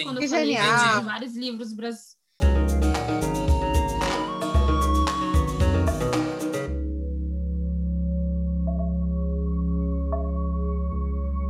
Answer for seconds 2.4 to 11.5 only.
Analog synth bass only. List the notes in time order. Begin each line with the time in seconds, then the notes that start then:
2.42 C#2
3.22 G#1
4.54 C#2
5.34 G#1
5.60 F2
5.87 G#1
6.67 C#2
10.92 C#2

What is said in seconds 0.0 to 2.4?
quando Que eu falei de vários livros brasileiros.